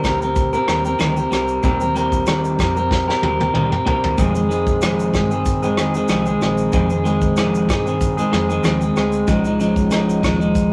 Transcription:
0.03 fingered electric bass D2, clean electric guitar G3 C4 G4 A#4, kick, cross-stick, closed hi-hat, shaker
0.21 clean electric guitar C4 G4 A#4, shaker
0.36 kick, closed hi-hat, shaker
0.53 clean electric guitar C4 G4 A#4, shaker
0.67 fingered electric bass D#2, clean electric guitar G3 C4 G4 A#4, cross-stick, closed hi-hat, shaker
0.85 clean electric guitar C4 G4 A#4, shaker
0.99 fingered electric bass D2, clean electric guitar D#3 G3 C4 G4 A#4, cross-stick, closed hi-hat, shaker
1.16 clean electric guitar C4 G4 A#4, shaker
1.31 fingered electric bass C2, clean electric guitar G3 C4 G4 A#4, cross-stick, closed hi-hat, shaker
1.48 shaker
1.63 fingered electric bass D#2, clean electric guitar D#3 G3 C4 G4 A#4, kick, closed hi-hat, shaker
1.80 clean electric guitar C4 G4 A#4, shaker
1.95 clean electric guitar G3 C4 G4 A#4, closed hi-hat, shaker
2.12 kick, shaker
2.26 clean electric guitar D#3 G3 C4 G4 A#4, cross-stick, closed hi-hat, shaker
2.44 shaker
2.59 fingered electric bass F2, clean electric guitar G3 C4 G4 A#4, kick, cross-stick, closed hi-hat, shaker
2.76 clean electric guitar C4 G4 A#4, shaker
2.91 kick, snare
3.08 clean electric guitar C4 G4 A#4, snare
3.22 fingered electric bass D#2, clean electric guitar G3 C4 G4 A#4, high tom
3.40 clean electric guitar C4 G4 A#4, high tom
3.54 fingered electric bass D2, clean electric guitar D#3 G3 C4 G4 A#4, mid tom
3.71 clean electric guitar C4 G4 A#4, mid tom
3.85 fingered electric bass C2, clean electric guitar G3 C4 G4 A#4, floor tom
4.04 fingered electric bass D#2, floor tom
4.18 clean electric guitar F2 C3 D#3 G#3 C4 G#4, fingered electric bass F2, kick, closed hi-hat, shaker
4.34 clean electric guitar D#3 G#3 C4 G#4, shaker
4.49 clean electric guitar D#3 G#3 C4 G#4, closed hi-hat, shaker
4.67 kick, shaker
4.81 clean electric guitar F2 C3 D#3 G#3 C4 G#4, cross-stick, closed hi-hat, shaker
5.00 shaker
5.13 fingered electric bass G2, clean electric guitar D#3 G#3 C4 G#4, kick, cross-stick, closed hi-hat, shaker
5.31 clean electric guitar D#3 C4 G#4, shaker
5.46 kick, closed hi-hat, shaker
5.63 clean electric guitar D#3 G#3 C4 G#4, shaker
5.77 fingered electric bass F2, clean electric guitar D#3 G#3 C4 G#4, cross-stick, closed hi-hat, shaker
5.94 clean electric guitar D#3 G#3 C4 G#4, shaker
6.08 fingered electric bass C2, clean electric guitar F2 C3 D#3 G#3 C4 G#4, cross-stick, closed hi-hat, shaker
6.26 clean electric guitar D#3 G#3 C4 G#4, shaker
6.41 fingered electric bass A#1, clean electric guitar D#3 G#3 C4 G#4, cross-stick, closed hi-hat, shaker
6.58 shaker
6.72 clean electric guitar F2 C3 D#3 G#3 C4 G#4, fingered electric bass F2, kick, closed hi-hat, shaker
6.90 clean electric guitar D#3 G#3 C4 G#4, shaker
7.04 clean electric guitar D#3 G#3 C4 G#4, closed hi-hat, shaker
7.22 kick, shaker
7.36 clean electric guitar F2 C3 D#3 G#3 C4 G#4, cross-stick, closed hi-hat, shaker
7.55 shaker
7.68 fingered electric bass G2, clean electric guitar D#3 G#3 C4 G#4, kick, cross-stick, closed hi-hat, shaker
7.86 clean electric guitar D#3 C4 G#4, shaker
8.01 kick, closed hi-hat, shaker
8.17 clean electric guitar D#3 G#3 C4 G#4, shaker
8.32 fingered electric bass F2, clean electric guitar D#3 G#3 C4 G#4, cross-stick, closed hi-hat, shaker
8.49 clean electric guitar D#3 G#3 C4 G#4, shaker
8.63 fingered electric bass D#2, clean electric guitar F2 C3 D#3 G#3 C4 G#4, cross-stick, closed hi-hat, shaker
8.81 clean electric guitar D#3 G#3 C4 G#4, shaker
8.96 fingered electric bass D2, clean electric guitar G#3 C4 G#4, cross-stick, closed hi-hat, shaker
9.12 shaker
9.27 fingered electric bass C#2, clean electric guitar C#3 F3 G#3 D#4, kick, closed hi-hat, shaker
9.45 clean electric guitar F3 G#3 D#4, shaker
9.59 clean electric guitar C#3 F3 G#3 D#4, closed hi-hat, shaker
9.76 kick, shaker
9.91 clean electric guitar C#3 F3 G#3 D#4, cross-stick, closed hi-hat, shaker
10.10 shaker
10.22 fingered electric bass D#2, clean electric guitar C#3 F3 G#3 D#4, kick, cross-stick, closed hi-hat, shaker
10.39 clean electric guitar F3 G#3 D#4, shaker
10.55 kick, closed hi-hat, shaker

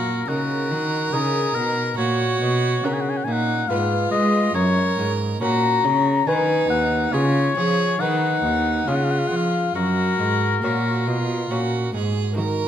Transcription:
Already playing: lute A#2, cello A#2, violin F#4, oboe A#4
0.28 lute C#3 D#4 A#4, cello C#3, oboe F#4, violin A#4
0.71 lute D#3, cello D#3
1.13 lute C#3 D#4 A#4, cello C#3, oboe G#4
1.55 lute B2, cello B2, oboe A#4
1.97 cello A#2, lute A#2, violin F#4, oboe C#5
2.41 lute B2, cello B2
2.84 cello C#3, lute C#3 C#4 A#4, violin C#4, oboe F#5
2.93 oboe G#5
3.01 oboe F#5
3.10 oboe G#5
3.17 oboe F#5
3.24 cello A#2, lute A#2, violin D#4, oboe G#5
3.32 oboe F#5
3.69 lute G#2 B3 B4, cello G#2, violin F4, oboe F5
4.11 cello G#3, lute G#3, oboe D#5
4.54 lute F#2, cello F#2, violin A#4, oboe C#5
4.98 lute G#2, cello G#2
5.41 lute A#2 C#4 A#4, cello A#2, violin F#4, oboe A#5
5.84 lute C#3, cello C#3, violin C#4
6.27 lute D#3 B3 B4, cello D#3, violin D#4, oboe G#5
6.70 lute D#2, cello D#2, oboe F#5
7.13 lute C#3 C#4 G#4, cello C#3, violin F4, oboe C#5
7.57 lute F3, cello F3, violin G#4
8.00 lute D#3 B3 B4, cello D#3, violin D#4, oboe F#5
8.44 cello D#2, lute D#2
8.87 lute C#3 G#3 C#4 G#4, cello C#3, violin F4, oboe F5
8.96 oboe F#5
9.04 oboe F5
9.11 oboe F#5
9.19 oboe F5
9.28 lute F3, cello F3, oboe F#5
9.37 oboe F5
9.75 cello F#2, lute F#2, violin F#4, oboe A#4
10.19 lute G#2, cello G#2
10.63 cello A#2, lute A#2 A#3 C#4 F#4, violin F#4
11.07 cello B2, lute B2, violin F4
11.51 cello A#2, lute A#2 A#3 C#4 F#4, violin F#4
11.94 lute G#2, cello G#2, violin G#4
12.33 lute A#3 D#4 F#4
12.37 lute D#3, cello D#3, violin A#4

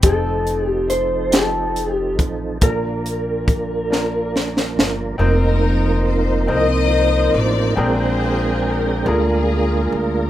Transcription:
0.03 upright bass F1, tonewheel organ F3 C4 D#4 A4, grand piano C4 D#4 F4 A4, electric slide guitar A4, kick, closed hi-hat
0.47 closed hi-hat
0.68 electric slide guitar G4
0.90 electric slide guitar C5, closed hi-hat
1.31 grand piano C4 D#4 F4 G4, electric slide guitar A4, snare, closed hi-hat
1.76 closed hi-hat
1.93 electric slide guitar G4
2.19 upright bass A1, kick, closed hi-hat
2.61 upright bass A#1, grand piano A#2 A#3 D4 F4 A4, tonewheel organ F3 A#3 D4 A#4, electric slide guitar A#4, kick, closed hi-hat
2.70 grand piano A#4
3.06 closed hi-hat
3.48 kick, closed hi-hat
3.90 grand piano A#3 D4 F4 A#4, snare
4.36 snare
4.57 snare
4.76 upright bass G1, snare
5.18 upright bass F1, tonewheel organ F3 A#3 C4 D#4 A#4, grand piano C4 D#4 F4 A#4 C5, string section A#4
5.22 string section D#4
6.07 string section C5
6.47 upright bass C2, grand piano C4 D#4 F4 A#4 C5, string section C5
6.52 string section A#4 D#5
6.57 grand piano D#5
7.34 upright bass A1, string section D5
7.76 upright bass A#1, grand piano A#2 C4 D4 G#4 A#4 G5, tonewheel organ G#3 C4 D4 A#4 G5
7.80 string section F4 G#4 C5
8.68 string section A#4
9.06 upright bass D2, grand piano D3 A#3 D4 F4 G#4 A#4, tonewheel organ G#3 A#3 D4 F4 A#4, string section F4 G#4
9.92 upright bass D2, string section A#4

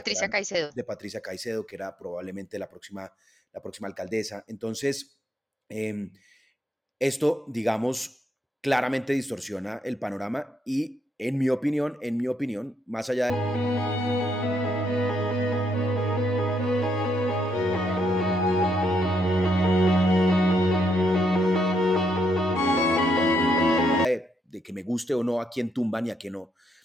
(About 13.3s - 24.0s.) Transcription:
Already playing: cello G#2, violin G#5
13.32 viola D#4, violin G#4
13.55 viola B3, violin B4 F#5
13.77 viola D#4, violin G#4
13.99 viola B3, violin B4
14.20 viola D#4, violin G#4
14.43 viola B3, violin B4 E5
14.64 viola D#4, violin G#4
14.86 viola B3, violin B4 D#5
15.09 viola D#4, violin G#4
15.31 viola B3, violin B4
15.53 viola D#4, violin G#4
15.74 viola B3, violin B4 C#5
15.96 viola D#4, violin G#4 A#4
16.17 viola B3, violin B4
16.38 viola D#4, violin G#4
16.60 viola B3, violin B4 C#5
16.82 viola D#4, violin G#4
17.04 viola B3, violin B4
17.29 viola D#4, violin G#4
17.52 cello F#2, viola F#4, violin A#4 D#5
17.76 viola D#4, violin F#4
17.97 viola F#4, violin A#4 G#5
18.20 viola D#4, violin F#4
18.42 viola F#4, violin A#4
18.62 viola D#4, violin F#4
18.82 viola F#4, violin A#4 F#5
19.03 viola D#4, violin F#4
19.24 viola F#4, violin A#4
19.44 viola D#4, violin F#4
19.64 viola F#4, violin A#4
19.87 viola D#4, violin F#4
20.08 viola F#4, violin A#4
20.30 viola D#4, violin F#4
20.50 viola F#4, violin A#4
20.72 viola D#4, violin F#4
20.93 viola F#4, violin A#4
21.15 viola D#4, violin F#4
21.35 viola F#4, violin A#4
21.55 viola D#4, violin F#4
21.76 viola F#4, violin A#4
21.95 viola D#4, violin F#4
22.17 viola F#4, violin A#4
22.37 viola D#4, violin F#4
22.56 cello E2, viola C#4, violin G#4 C#6
22.77 viola E4, violin C#5
22.96 viola C#4, violin G#4 B5
23.17 viola E4, violin C#5
23.37 viola C#4, violin G#4
23.57 viola E4, violin C#5
23.77 viola C#4, violin G#4 A#5
23.99 viola E4, violin C#5

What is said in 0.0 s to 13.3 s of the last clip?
Patricia Caicedo. De Patricia Caicedo, que era probablemente la próxima, la próxima alcaldesa. Entonces, em, esto, digamos, claramente distorsiona el panorama y, en mi opinión, en mi opinión, más allá